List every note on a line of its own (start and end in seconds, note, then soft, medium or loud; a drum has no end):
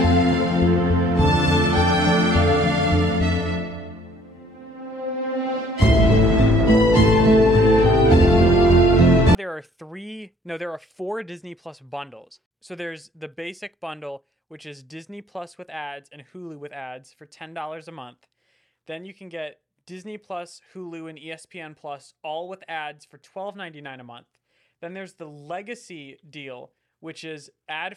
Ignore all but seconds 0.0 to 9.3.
0.00 3.46 F2 medium
0.00 1.18 A3 medium
0.00 1.19 C4 soft
0.00 1.20 C4 soft
0.00 3.50 F4 medium
0.00 1.15 A4 soft
0.00 1.19 A4 medium
0.00 0.61 F5 medium
0.04 0.21 F2 medium
0.04 0.22 F3 medium
0.32 0.50 F3 medium
0.32 0.50 C4 medium
0.62 0.79 F2 soft
0.62 0.79 F4 medium
0.90 1.08 F2 medium
1.19 1.36 F2 medium
1.19 1.37 D3 medium
1.19 3.46 A3 medium
1.19 3.50 D4 medium
1.19 3.51 D4 medium
1.19 3.46 A4 medium
1.19 3.47 A4 medium
1.19 1.73 A5 medium
1.19 taiko soft
1.48 1.65 F2 medium
1.48 1.66 D4 soft
1.77 1.95 F2 soft
1.77 1.95 F3 medium
1.77 2.35 G5 medium
2.06 2.24 F3 medium
2.06 2.23 A3 soft
2.35 2.52 F2 medium
2.35 2.52 D3 medium
2.35 3.21 F5 medium
2.64 2.81 F3 medium
2.64 2.82 A3 soft
2.92 3.09 F2 soft
2.92 3.10 D4 soft
3.20 3.38 F2 soft
3.20 3.49 E5 soft
3.51 swell soft
5.80 5.89 A1 soft
5.80 8.13 A1 medium
5.80 5.89 A2 medium
5.80 5.99 A2 medium
5.80 9.35 C3 soft
5.80 9.35 C3 medium
5.80 5.99 A3 medium
5.80 9.35 A3 soft
5.80 9.35 A3 medium
5.80 6.63 E4 medium
5.80 8.09 E4 medium
5.80 9.35 A4 medium
5.80 6.64 E5 medium
5.80 6.07 C6 medium
5.80 taiko medium
5.80 impact medium
6.09 6.18 A1 soft
6.09 6.27 A2 medium
6.09 6.19 A2 soft
6.09 6.28 A4 soft
6.09 6.17 E5 soft
6.37 6.46 A1 soft
6.37 6.47 A2 soft
6.37 6.57 A2 soft
6.37 6.57 C4 medium
6.37 6.45 A5 soft
6.67 6.75 A1 soft
6.67 6.76 A2 soft
6.67 6.86 A3 medium
6.67 6.85 E4 medium
6.67 6.96 B4 medium
6.67 6.75 E5 soft
6.67 6.96 B5 medium
6.94 7.05 A1 medium
6.94 7.05 A2 medium
6.94 7.14 A2 medium
6.94 7.14 A3 medium
6.94 7.51 A3 medium
6.94 7.82 A4 medium
6.94 7.81 A5 soft
6.94 7.23 C6 medium
6.94 taiko medium
7.24 7.34 A1 soft
7.24 7.33 A2 soft
7.24 7.44 A3 medium
7.24 7.43 E4 soft
7.24 7.32 E5 soft
7.53 7.63 A1 soft
7.53 7.62 A2 soft
7.53 7.72 A2 soft
7.53 7.83 C4 medium
7.53 7.72 A4 medium
7.53 7.61 A5 soft
7.82 8.01 A2 medium
7.82 8.12 B3 medium
7.82 8.12 G4 medium
7.82 8.11 G5 medium
8.11 9.35 F1 medium
8.11 8.20 F1 medium
8.11 8.20 F2 medium
8.11 8.30 F2 medium
8.11 8.30 F3 medium
8.11 8.41 A3 medium
8.11 8.99 F4 medium
8.11 9.35 F4 medium
8.11 8.98 F5 medium
8.11 8.39 A5 medium
8.11 taiko medium
8.41 8.49 F1 soft
8.41 8.58 F2 medium
8.41 8.49 F2 soft
8.41 8.70 G3 medium
8.41 8.58 F4 medium
8.41 8.49 C5 soft
8.69 8.77 F1 soft
8.69 8.87 F2 medium
8.69 8.78 F2 soft
8.69 8.87 A3 medium
8.69 9.28 A3 medium
8.69 8.78 F5 soft
8.98 9.07 F1 soft
8.98 9.07 F2 soft
8.98 9.16 F3 medium
8.98 9.16 C4 medium
8.98 9.27 E4 medium
8.98 9.06 C5 soft
8.98 9.27 E5 medium
9.27 9.35 F1 medium
9.27 9.35 F2 medium
9.27 9.35 F3 medium
9.27 9.35 B3 medium
9.27 9.35 D4 medium
9.27 9.35 D5 medium
9.27 9.35 A5 medium
9.27 taiko medium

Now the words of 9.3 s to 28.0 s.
there are three, no, there are four Disney Plus bundles. So there's the basic bundle, which is Disney Plus with ads and Hulu with ads for $10 a month. Then you can get Disney Plus, Hulu, and ESPN Plus all with ads for $12.99 a month. Then there's the Legacy deal, which is ad